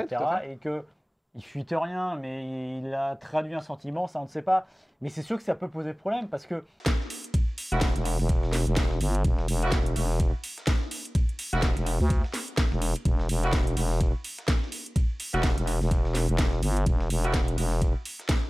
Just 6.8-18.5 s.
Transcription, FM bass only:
7.72 E1
7.96 E1
8.20 E1
8.67 E1
9.01 G1
9.24 E1
9.48 E1
9.96 E1
11.53 E1
11.77 E1
12.01 D2
12.72 E1
13.05 E1
13.29 E1
13.77 E1
15.34 E1
15.58 E1
15.81 E1
16.29 E1
16.63 G1
16.86 E1
17.10 E1
17.58 E1

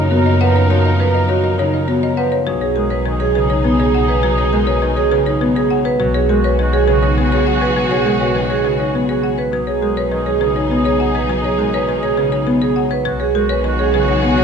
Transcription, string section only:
Already playing: D#4 A#4
2.46 D#4 G#4
6.00 F#4 G#4
9.52 D#4 G#4
13.05 F#4 G#4

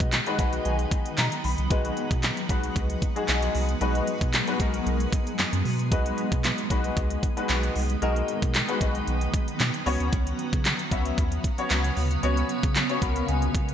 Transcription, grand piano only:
Already playing: G#3 D#4 F#4 B4
0.26 G#3 D#4 F#4 B4
0.39 G#3 D#4 F#4 B4 F#5
0.65 G#5
1.18 A#5
1.44 B5
1.70 G#3 D#4 F#4 B4
2.49 G#3 D#4 F#4 B4
3.16 G#3 D#4 F#4 G#4
3.81 G#3 D#4 F#4 B4
4.47 G#3 D#4 F#4 B4
4.60 G#3 D#4 F#4 A#4
5.91 G#3 D#4 F#4 B4
6.70 G#3 D#4 F#4 B4
7.37 G#3 D#4 F#4 B4
8.02 G#3 D#4 F#4 A#4
8.68 G#3 D#4 F#4 B4
8.81 G#3 D#4 F#4 B4
9.86 B3 C#4 F#4 C#5
10.91 B3 C#4 F#4 E5
11.58 B3 C#4 F#4 C#5
12.23 B3 C#4 F#4 C#5
12.89 B3 C#4 F#4 C#5
13.02 B3 C#4 F#4 A#4 B5
13.29 G#5

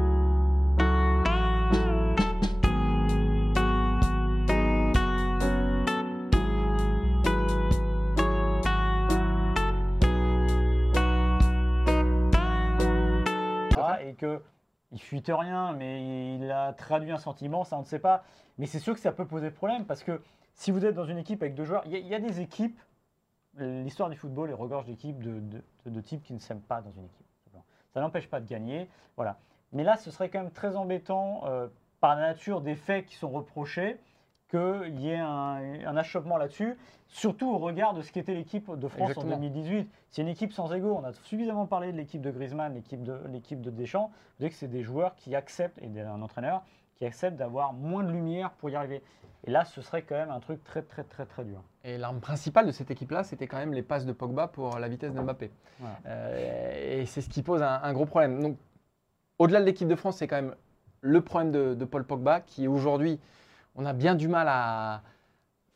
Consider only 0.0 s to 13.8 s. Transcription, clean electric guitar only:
Already playing: G#4
0.80 F#4
1.26 F#4
1.93 E4
2.18 A4
2.64 G#4
3.57 F#4
4.49 D#4
4.96 F#4
5.88 A4
6.33 G#4
7.26 B4
8.19 C#5
8.66 F#4
9.56 A4
10.04 G#4
10.97 F#4
11.88 D#4
12.34 F#4
13.26 A4

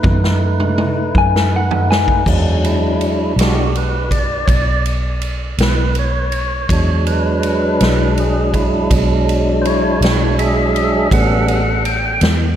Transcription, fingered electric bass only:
0.04 F#2
1.15 F#2
2.26 E2
3.36 B1
4.48 B1
5.58 B1
6.69 E2
7.81 B1
8.91 B1
10.01 B1
11.11 A1
12.21 E2

